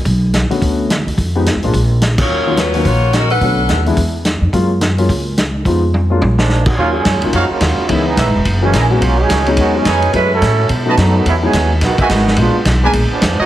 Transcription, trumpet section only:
X:1
M:4/4
L:1/8
Q:"Swing" 1/4=214
K:Blyd
V:1 name="Trumpet section"
z8 | z8 | z8 | z8 |
z8 | z8 | [K:Ebm] [EGdf] z3 [EGdf] z3 | z2 [Ecd_f] z3 [_FBea] z |
z6 [^D=B^c^g]2 | z4 z [^F=B^d=a] z2 | z4 z [^F^d=e^g] z2 | z3 [=DBca] z3 [EG_de] |]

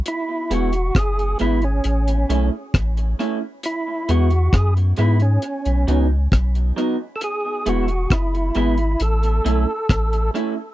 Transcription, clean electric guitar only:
X:1
M:4/4
L:1/8
Q:1/4=67
K:E
V:1 name="Clean electric guitar"
z [G,B,E] z [G,B,E] z [A,CE] z [A,CE] | z [G,B,E] z [G,B,E] z [F,B,D] z [F,B,D] | z [G,B,E] z [G,B,E] z [A,CE] z [A,CE] |]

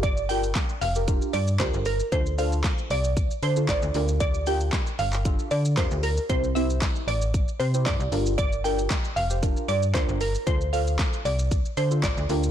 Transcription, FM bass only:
X:1
M:4/4
L:1/16
Q:1/4=115
K:Dm
V:1 name="FM bass" clef=bass
G,,,6 F,,,4 G,,2 D,, G,,,3 | D,,6 C,,4 D,2 A,,, D,, D,,2- | D,,6 G,,,4 D,2 F,, D,,3 | C,,6 A,,,4 C,2 G,, C,, G,,,2- |
G,,,6 F,,,4 G,,2 D,, G,,,3 | D,,6 C,,4 D,2 A,,, D,, D,,2 |]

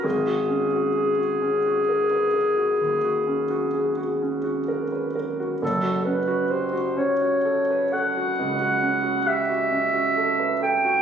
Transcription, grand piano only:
X:1
M:12/8
L:1/16
Q:3/8=43
K:G#dor
V:1 name="Grand piano"
G,,, F C F G F C F A B A F D,, F C F G F C F A B A F | [K:F#phr] F,,, F C F G F C F A B A F C,, F C F G F C F A B A F |]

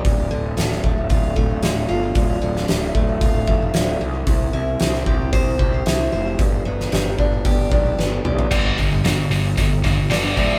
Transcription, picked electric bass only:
X:1
M:4/4
L:1/8
Q:1/4=113
K:Gmix
V:1 name="Picked electric bass" clef=bass
D,,, D,,, D,,, D,,, D,,, D,,, D,,, G,,, | D,,, D,,, D,,, D,,, D,,, F,,, D,,, C,, | C,, C,, C,, C,, C,, C,, C,, F,,, | G,,, G,,, G,,, G,,, G,,, B,,, G,,, B,,, |
G,,, G,,, G,,, G,,, G,,, G,,, G,,, D,,, |]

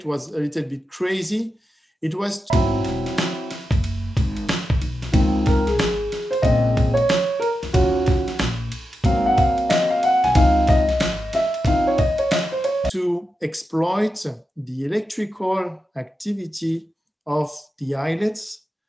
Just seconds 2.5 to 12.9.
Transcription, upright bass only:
X:1
M:4/4
L:1/16
Q:"Swing 16ths" 1/4=92
K:Abmix
V:1 name="Upright bass" clef=bass
A,,,2 =E,,, z4 G,,,3 A,,,2 z2 =B,,,2 | D,,4 A,,,2 z2 B,,,4 z3 D,, | E,,4 B,,,2 z2 A,,,2 z4 z C,, | D,,4 A,,,2 z8 z C,, |]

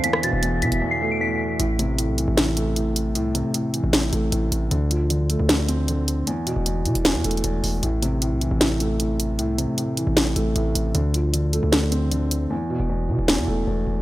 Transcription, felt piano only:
X:1
M:4/4
L:1/8
Q:1/4=154
K:Am
V:1 name="Felt piano" clef=bass
E,, B,, E,, E, E,, A, E,,2 | A,, C, A,, E, A,, A, A,,2 | A,, C, A,, E, A,, A, A,,2 | D, F, D, A, D, C D,2 |
E,, B,, E,, E, E,, A, E,,2 | A,, C, A,, E, A,, A, A,,2 | A,, C, A,, E, A,, A, A,,2 | D, F, D, A, D, C D,2 |
E,, B,, E,, E, E,, A, E,,2 |]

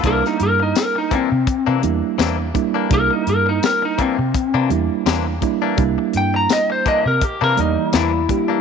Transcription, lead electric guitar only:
X:1
M:4/4
L:1/16
Q:"Swing 16ths" 1/4=84
K:Cmix
V:1 name="Lead electric guitar"
B _E B E B E C4 z6 | B _E B E B E C4 z6 | z2 g b _e c e B G B _E2 =E4 |]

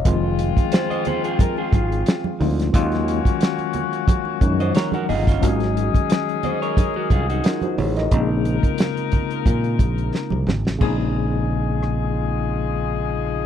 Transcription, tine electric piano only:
X:1
M:4/4
L:1/16
Q:"Swing 16ths" 1/4=89
K:Bbm
V:1 name="Tine electric piano"
z16 | z12 b g e2 | z12 [FB] [Gc] [Ad] [Be]- | [Be] z12 z3 |
z16 |]
V:2 name="Tine electric piano" clef=bass
[E,F,A,CF]12- [E,F,A,CF]2 [F,A,CEF]2 | [E,G,A,DF]8- [E,G,A,DF]2 [E,F,G,A,DE]6 | [E,G,A,CDG]16 | [D,A,B,CE]16 |
[D,A,B,CE]16 |]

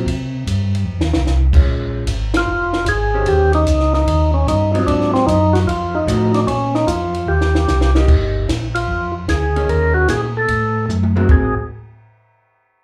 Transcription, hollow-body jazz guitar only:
X:1
M:4/4
L:1/8
Q:"Swing" 1/4=150
K:Ebdor
V:1 name="Hollow-body jazz guitar"
z6 z [A,DF]- | [A,DF]2 z4 z [E,D=Gc]- | [E,D=Gc]2 z4 z [_G,CF]- | [G,CF]2 z4 [F,=A,EG]2 |
z6 z [B,E=G]- | [B,E=G]2 z4 z [E,B,DA]- | [E,B,DA]2 z4 z [A,CGB] | [A,CGB] z6 z |]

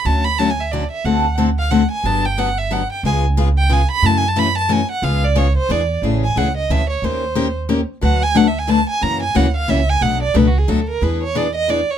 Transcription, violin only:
X:1
M:3/4
L:1/16
Q:"Swing" 1/4=180
K:Dlyd
V:1 name="Violin"
a2 b2 (3a2 g2 e2 d2 e2 | f4 z2 ^e2 f2 g2 | a2 =g2 f2 e2 f2 g2 | g2 z4 =g2 ^g2 b2 |
(3a2 g2 a2 b2 a2 g2 f2 | ^e2 d2 c2 ^B2 d3 z | [K:A] z2 g2 f2 ^d2 e2 c2 | =c6 z6 |
f2 g2 (3f2 e2 g2 a2 g2 | ^a2 g2 f2 =f2 e2 g2 | f2 d2 (3B2 F2 G2 A2 _B2 | B2 c2 d2 ^d2 =d2 c2 |]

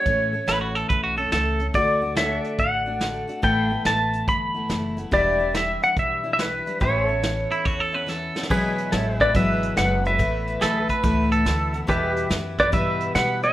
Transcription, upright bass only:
X:1
M:4/4
L:1/8
Q:"Swing" 1/4=142
K:Amix
V:1 name="Upright bass" clef=bass
A,,2 A,,,2 B,,,2 C,,2 | D,,4 A,,,4 | A,,,2 A,,,2 G,,,2 F,,,2 | E,,,4 B,,,4 |
A,,,4 E,,4 | B,,,2 A,,,2 ^G,,,2 F,,,2 | A,,,2 B,,, z C,,2 D,,2 | E,,2 F,,2 G,,2 B,,2 |]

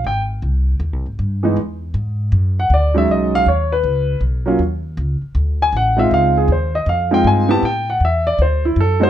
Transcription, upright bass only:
X:1
M:4/4
L:1/8
Q:"Swing" 1/4=158
K:Dblyd
V:1 name="Upright bass" clef=bass
A,,,2 C,,2 (3E,, C,, A,,, G,,2 | =E,,2 ^G,,2 _G,,2 =D,,2 | =B,,,2 ^D,,2 _D,,2 B,,,2 | E,,2 D,, z =D,,2 =A,,,2 |
D,,2 E,,2 F,,2 G,,2 | =A,,2 =E,,2 =D,,2 ^F,,2 |]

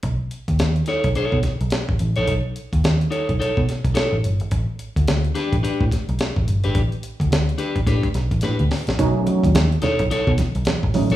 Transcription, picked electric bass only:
X:1
M:4/4
L:1/16
Q:"Swing 16ths" 1/4=107
K:Bmix
V:1 name="Picked electric bass" clef=bass
B,,, z2 D,, D,,2 z B,,, z B,, z B,,, z A,,, A,,, ^A,,, | B,,, z2 D,, D,,2 z B,,, z B,, z B,,, z A,,, =G,,, ^G,,, | A,,, z2 =D,, D,,2 z A,,, z A,, z B,,, z A,,, =G,,, ^G,,, | A,,, z2 =D,, D,,2 z A,,, A,, z B,,, A,,, A,, D,, z ^A,,, |
B,,, z2 D,, D,,2 z B,,, z B,, z B,,, z A,,, A,,, ^A,,, |]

